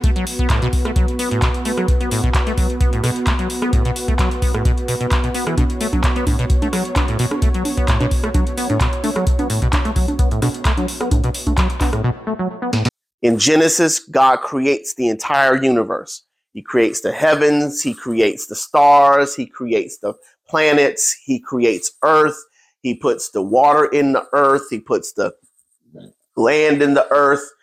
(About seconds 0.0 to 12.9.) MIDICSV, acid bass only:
0, 0, Header, 1, 2, 480
1, 0, Start_track
1, 0, Tempo, 461538
1, 38, Time_signature, 4, 2, 24, 8
1, 13408, End_track
2, 0, Start_track
2, 0, Title_t, "Acid bass"
2, 0, Program_c, 0, 38
2, 39, Note_on_c, 0, 57, 83
2, 109, Note_off_c, 0, 57, 0
2, 166, Note_on_c, 0, 54, 73
2, 259, Note_off_c, 0, 54, 0
2, 407, Note_on_c, 0, 59, 76
2, 499, Note_off_c, 0, 59, 0
2, 519, Note_on_c, 0, 45, 84
2, 624, Note_off_c, 0, 45, 0
2, 646, Note_on_c, 0, 47, 98
2, 708, Note_off_c, 0, 47, 0
2, 886, Note_on_c, 0, 57, 73
2, 948, Note_off_c, 0, 57, 0
2, 999, Note_on_c, 0, 54, 82
2, 1104, Note_off_c, 0, 54, 0
2, 1239, Note_on_c, 0, 59, 70
2, 1344, Note_off_c, 0, 59, 0
2, 1367, Note_on_c, 0, 45, 79
2, 1459, Note_off_c, 0, 45, 0
2, 1479, Note_on_c, 0, 47, 99
2, 1549, Note_off_c, 0, 47, 0
2, 1719, Note_on_c, 0, 57, 77
2, 1789, Note_off_c, 0, 57, 0
2, 1846, Note_on_c, 0, 54, 76
2, 1939, Note_off_c, 0, 54, 0
2, 2086, Note_on_c, 0, 59, 71
2, 2179, Note_off_c, 0, 59, 0
2, 2198, Note_on_c, 0, 45, 75
2, 2303, Note_off_c, 0, 45, 0
2, 2326, Note_on_c, 0, 47, 100
2, 2388, Note_off_c, 0, 47, 0
2, 2566, Note_on_c, 0, 57, 78
2, 2628, Note_off_c, 0, 57, 0
2, 2679, Note_on_c, 0, 54, 76
2, 2784, Note_off_c, 0, 54, 0
2, 2918, Note_on_c, 0, 59, 83
2, 3023, Note_off_c, 0, 59, 0
2, 3045, Note_on_c, 0, 45, 77
2, 3139, Note_off_c, 0, 45, 0
2, 3158, Note_on_c, 0, 47, 97
2, 3228, Note_off_c, 0, 47, 0
2, 3398, Note_on_c, 0, 57, 80
2, 3468, Note_off_c, 0, 57, 0
2, 3525, Note_on_c, 0, 54, 77
2, 3619, Note_off_c, 0, 54, 0
2, 3766, Note_on_c, 0, 59, 78
2, 3859, Note_off_c, 0, 59, 0
2, 3878, Note_on_c, 0, 45, 85
2, 3983, Note_off_c, 0, 45, 0
2, 4005, Note_on_c, 0, 47, 97
2, 4068, Note_off_c, 0, 47, 0
2, 4246, Note_on_c, 0, 57, 77
2, 4308, Note_off_c, 0, 57, 0
2, 4358, Note_on_c, 0, 54, 83
2, 4463, Note_off_c, 0, 54, 0
2, 4598, Note_on_c, 0, 59, 77
2, 4703, Note_off_c, 0, 59, 0
2, 4726, Note_on_c, 0, 45, 72
2, 4819, Note_off_c, 0, 45, 0
2, 4838, Note_on_c, 0, 47, 97
2, 4908, Note_off_c, 0, 47, 0
2, 5078, Note_on_c, 0, 47, 71
2, 5149, Note_off_c, 0, 47, 0
2, 5206, Note_on_c, 0, 47, 76
2, 5268, Note_off_c, 0, 47, 0
2, 5445, Note_on_c, 0, 47, 75
2, 5508, Note_off_c, 0, 47, 0
2, 5558, Note_on_c, 0, 59, 76
2, 5664, Note_off_c, 0, 59, 0
2, 5685, Note_on_c, 0, 52, 76
2, 5779, Note_off_c, 0, 52, 0
2, 5798, Note_on_c, 0, 47, 99
2, 5869, Note_off_c, 0, 47, 0
2, 6038, Note_on_c, 0, 57, 75
2, 6108, Note_off_c, 0, 57, 0
2, 6166, Note_on_c, 0, 54, 75
2, 6259, Note_off_c, 0, 54, 0
2, 6406, Note_on_c, 0, 59, 74
2, 6499, Note_off_c, 0, 59, 0
2, 6519, Note_on_c, 0, 45, 78
2, 6624, Note_off_c, 0, 45, 0
2, 6646, Note_on_c, 0, 47, 97
2, 6708, Note_off_c, 0, 47, 0
2, 6886, Note_on_c, 0, 57, 75
2, 6948, Note_off_c, 0, 57, 0
2, 6999, Note_on_c, 0, 54, 74
2, 7104, Note_off_c, 0, 54, 0
2, 7238, Note_on_c, 0, 59, 83
2, 7344, Note_off_c, 0, 59, 0
2, 7366, Note_on_c, 0, 45, 76
2, 7459, Note_off_c, 0, 45, 0
2, 7479, Note_on_c, 0, 47, 99
2, 7549, Note_off_c, 0, 47, 0
2, 7719, Note_on_c, 0, 57, 84
2, 7789, Note_off_c, 0, 57, 0
2, 7846, Note_on_c, 0, 54, 74
2, 7939, Note_off_c, 0, 54, 0
2, 8086, Note_on_c, 0, 59, 77
2, 8179, Note_off_c, 0, 59, 0
2, 8198, Note_on_c, 0, 45, 86
2, 8303, Note_off_c, 0, 45, 0
2, 8326, Note_on_c, 0, 47, 101
2, 8388, Note_off_c, 0, 47, 0
2, 8566, Note_on_c, 0, 57, 77
2, 8628, Note_off_c, 0, 57, 0
2, 8679, Note_on_c, 0, 54, 81
2, 8784, Note_off_c, 0, 54, 0
2, 8918, Note_on_c, 0, 59, 72
2, 9023, Note_off_c, 0, 59, 0
2, 9046, Note_on_c, 0, 45, 78
2, 9139, Note_off_c, 0, 45, 0
2, 9398, Note_on_c, 0, 57, 76
2, 9469, Note_off_c, 0, 57, 0
2, 9525, Note_on_c, 0, 54, 79
2, 9619, Note_off_c, 0, 54, 0
2, 9766, Note_on_c, 0, 59, 75
2, 9859, Note_off_c, 0, 59, 0
2, 9878, Note_on_c, 0, 45, 77
2, 9984, Note_off_c, 0, 45, 0
2, 10005, Note_on_c, 0, 47, 100
2, 10068, Note_off_c, 0, 47, 0
2, 10246, Note_on_c, 0, 57, 76
2, 10308, Note_off_c, 0, 57, 0
2, 10358, Note_on_c, 0, 54, 78
2, 10464, Note_off_c, 0, 54, 0
2, 10599, Note_on_c, 0, 59, 81
2, 10704, Note_off_c, 0, 59, 0
2, 10726, Note_on_c, 0, 45, 78
2, 10819, Note_off_c, 0, 45, 0
2, 10839, Note_on_c, 0, 47, 96
2, 10909, Note_off_c, 0, 47, 0
2, 11079, Note_on_c, 0, 57, 83
2, 11149, Note_off_c, 0, 57, 0
2, 11206, Note_on_c, 0, 54, 76
2, 11299, Note_off_c, 0, 54, 0
2, 11446, Note_on_c, 0, 59, 80
2, 11539, Note_off_c, 0, 59, 0
2, 11559, Note_on_c, 0, 45, 84
2, 11664, Note_off_c, 0, 45, 0
2, 11687, Note_on_c, 0, 47, 99
2, 11748, Note_off_c, 0, 47, 0
2, 11926, Note_on_c, 0, 57, 78
2, 11988, Note_off_c, 0, 57, 0
2, 12039, Note_on_c, 0, 54, 88
2, 12144, Note_off_c, 0, 54, 0
2, 12279, Note_on_c, 0, 59, 77
2, 12384, Note_off_c, 0, 59, 0
2, 12406, Note_on_c, 0, 45, 76
2, 12499, Note_off_c, 0, 45, 0
2, 12519, Note_on_c, 0, 47, 104
2, 12589, Note_off_c, 0, 47, 0
2, 12759, Note_on_c, 0, 57, 74
2, 12829, Note_off_c, 0, 57, 0
2, 12887, Note_on_c, 0, 54, 76
2, 12979, Note_off_c, 0, 54, 0
2, 13126, Note_on_c, 0, 59, 78
2, 13219, Note_off_c, 0, 59, 0
2, 13239, Note_on_c, 0, 45, 76
2, 13344, Note_off_c, 0, 45, 0
2, 13367, Note_on_c, 0, 47, 103
2, 13408, Note_off_c, 0, 47, 0
2, 13408, End_track
0, 0, End_of_file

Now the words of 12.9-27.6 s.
In Genesis, God creates the entire universe. He creates the heavens, he creates the stars, he creates the planets, he creates earth, he puts the water in the earth, he puts the land in the earth,